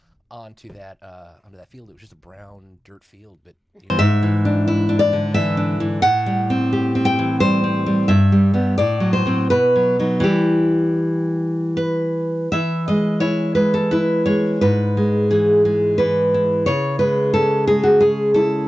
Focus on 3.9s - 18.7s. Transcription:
nylon-string guitar
3.99 G#2 E5
4.23 E3
4.45 D4
4.68 E4
4.89 D4
4.99 D5
5.13 D3
5.34 E3 E5
5.57 D4
5.80 E3
6.02 A2 F#5
6.26 G3
6.50 C4
6.73 G4
6.95 C4
7.05 G5
7.19 E3
7.40 G3 C5
7.64 C4
7.86 G3
8.08 G2 E5
8.32 G3
8.54 G3 B3
8.78 A2 D5
9.00 F#3
9.13 C5
9.26 F#3 C4
9.50 B2 B4
9.76 F#3
9.99 F#3 D#4
10.20 E3 G3 E4 G4
11.77 B4
12.52 E3 E5
12.88 G#3 D#5
13.20 E4 C#5
13.55 G#3 B4
13.74 A4
13.91 E4 B4
14.26 G#3 C#5
14.61 G#2 B4
14.97 G#3
15.31 E3 G#4
15.65 G#3
15.98 E3 B4
16.34 E4
16.66 C#3 C#5
16.99 G#3 B4
17.34 C#4 A4
17.67 G#3 G#4
17.83 F#4
18.00 C#4 G#4
18.34 E4 A4

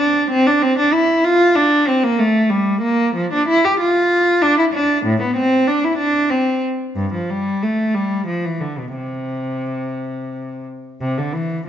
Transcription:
cello
Already playing: D4
0.30 C4
0.47 D4
0.62 C4
0.79 D4
0.93 E4
1.24 F4
1.55 D4
1.88 C4
2.04 A#3
2.19 A3
2.50 G3
2.82 A#3
3.15 F3
3.33 D4
3.48 E4
3.65 G4
3.80 F4
4.42 D4
4.58 E4
4.73 D4
5.05 A2
5.22 B3
5.37 C4
5.68 D4
5.84 E4
5.98 D4
6.30 C4
6.96 G2
7.14 F3
7.30 G3
7.62 A3
7.94 G3
8.27 F3
8.45 E3
8.61 D3
8.78 B2
8.95 C3
11.01 C3
11.18 D3
11.33 E3

